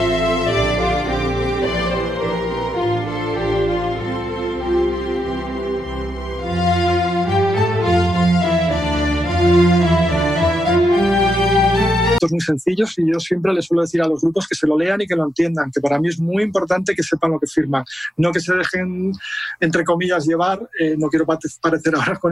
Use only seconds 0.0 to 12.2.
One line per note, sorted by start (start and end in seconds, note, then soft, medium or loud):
0.00 0.44 A1 medium
0.00 0.21 F3 soft
0.00 0.50 C4 medium
0.00 0.21 A4 medium
0.00 0.50 E5 medium
0.00 0.22 C6 medium
0.22 0.50 F3 soft
0.22 0.50 A4 soft
0.22 0.51 C6 soft
0.50 1.00 A#1 medium
0.50 0.77 D3 soft
0.50 1.06 D4 medium
0.50 0.77 G4 soft
0.50 0.79 D5 medium
0.50 0.77 D6 medium
0.78 1.06 D3 medium
0.78 1.07 F4 medium
0.78 1.05 G4 medium
0.78 1.06 D6 medium
1.06 1.57 A#1 medium
1.06 1.33 D3 medium
1.06 1.63 C4 medium
1.06 1.33 G4 soft
1.06 1.64 G4 medium
1.06 1.35 D6 medium
1.34 1.63 D3 soft
1.34 1.63 G4 soft
1.34 1.64 D6 soft
1.63 2.14 A#1 medium
1.63 1.91 E3 medium
1.63 2.20 A#3 medium
1.63 1.91 G4 medium
1.63 1.92 D5 medium
1.63 1.92 C6 medium
1.90 2.20 E3 soft
1.90 2.20 G4 soft
1.90 2.19 C5 medium
1.90 2.20 C6 soft
2.19 2.71 A#1 soft
2.19 2.49 E3 soft
2.19 2.28 D4 medium
2.19 2.49 G4 soft
2.19 2.77 A#4 medium
2.19 2.48 C6 soft
2.49 2.78 E3 soft
2.49 2.57 C4 soft
2.49 2.78 G4 soft
2.49 2.77 C6 soft
2.76 3.29 A1 medium
2.76 3.07 F3 soft
2.76 3.96 D4 medium
2.76 3.06 F4 medium
2.76 3.06 F4 soft
2.76 3.06 C6 soft
3.06 3.36 F3 soft
3.06 3.36 F4 soft
3.06 3.35 A4 medium
3.06 3.36 C6 soft
3.35 3.91 A1 soft
3.35 3.67 F3 soft
3.35 3.67 F4 soft
3.35 3.67 G4 medium
3.35 3.67 C6 soft
3.68 3.98 F3 soft
3.68 3.98 F4 soft
3.68 3.98 C6 soft
3.98 4.53 C2 soft
3.98 4.29 F3 soft
3.98 6.09 C4 soft
3.98 4.29 F4 soft
3.98 4.61 A4 medium
3.98 4.29 C6 soft
4.31 4.61 F3 soft
4.31 4.61 F4 soft
4.31 4.61 C6 soft
4.60 5.15 C2 soft
4.60 4.91 F3 soft
4.60 4.91 F4 soft
4.60 5.84 G4 soft
4.60 4.92 C6 soft
4.92 5.22 F3 soft
4.92 5.22 F4 soft
4.92 5.21 C6 soft
5.22 5.76 C2 soft
5.22 5.53 E3 soft
5.22 5.53 G4 soft
5.22 5.51 C6 soft
5.53 5.83 E3 soft
5.53 5.83 G4 soft
5.53 5.82 C6 soft
5.83 6.36 C2 soft
5.83 6.14 E3 soft
5.83 6.13 G4 soft
5.83 6.12 C6 soft
6.13 6.43 E3 soft
6.13 6.43 G4 soft
6.13 6.42 C6 soft
6.41 7.24 F2 medium
6.41 7.24 F3 medium
6.41 7.23 F4 medium
6.41 7.25 F4 medium
6.41 7.23 F5 medium
7.27 7.56 G2 medium
7.27 7.57 G3 medium
7.27 7.56 G4 medium
7.27 7.57 G4 medium
7.27 7.37 G5 medium
7.55 7.85 A2 medium
7.55 7.85 A3 medium
7.55 7.84 A4 medium
7.55 7.86 A4 medium
7.55 7.65 A5 medium
7.82 8.12 F2 medium
7.82 7.94 F3 medium
7.82 8.12 F4 medium
7.82 8.12 F5 medium
7.87 7.95 F4 medium
8.13 8.41 F2 medium
8.13 8.41 F3 medium
8.13 8.21 F4 medium
8.13 8.23 F4 medium
8.13 8.41 F5 medium
8.42 8.70 E2 medium
8.42 8.70 E3 medium
8.42 8.69 E4 medium
8.42 8.51 E4 medium
8.42 8.71 E5 medium
8.70 9.27 D2 medium
8.70 9.26 D3 medium
8.70 9.27 D4 medium
8.70 9.26 D4 medium
8.70 9.26 D5 medium
9.26 9.82 F2 medium
9.26 9.82 F3 medium
9.26 9.83 F4 medium
9.26 9.82 F4 medium
9.26 9.82 F5 medium
9.82 10.11 E2 medium
9.82 10.11 E3 medium
9.82 10.10 E4 medium
9.82 10.11 E4 medium
9.82 10.11 E5 medium
10.11 10.19 D2 medium
10.11 10.39 D3 medium
10.11 10.39 D4 medium
10.11 10.20 D4 medium
10.11 10.39 D5 medium
10.37 10.48 E2 medium
10.37 10.67 E3 medium
10.37 10.66 E4 medium
10.37 10.48 E4 medium
10.37 10.66 E5 medium
10.66 10.75 F2 medium
10.66 10.75 F3 medium
10.66 10.94 F4 medium
10.66 10.95 F4 medium
10.66 10.74 F5 medium
10.94 12.18 A#1 medium
10.94 11.76 G3 medium
10.94 11.78 G4 medium
10.94 11.79 G4 medium
10.94 11.76 G5 loud
11.77 11.85 A3 medium
11.77 12.06 A4 medium
11.77 11.86 A4 medium
11.77 12.06 A5 medium
12.05 12.18 A#3 medium
12.05 12.18 A#4 medium
12.05 12.18 A#5 loud